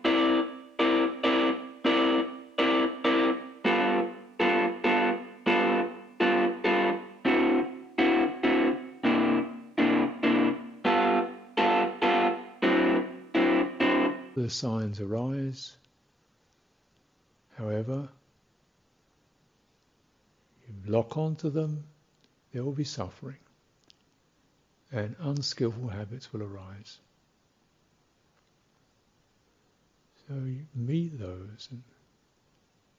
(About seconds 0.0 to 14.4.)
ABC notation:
X:1
M:4/4
L:1/8
Q:"Swing" 1/4=134
K:C
V:1 name="Clean electric guitar"
[CE_Bd] z2 [CEBd] z [CEBd] z2 | [CE_Bd] z2 [CEBd] z [CEBd] z2 | [G,B,FA] z2 [G,B,FA] z [G,B,FA] z2 | [G,B,FA] z2 [G,B,FA] z [G,B,FA] z2 |
[D,CE^F] z2 [D,CEF] z [D,CEF] z2 | [C,_B,DE] z2 [C,B,DE] z [C,B,DE] z2 | [G,B,FA] z2 [G,B,FA] z [G,B,FA] z2 | [D,^F,CE] z2 [D,F,CE] z [D,F,CE] z2 |]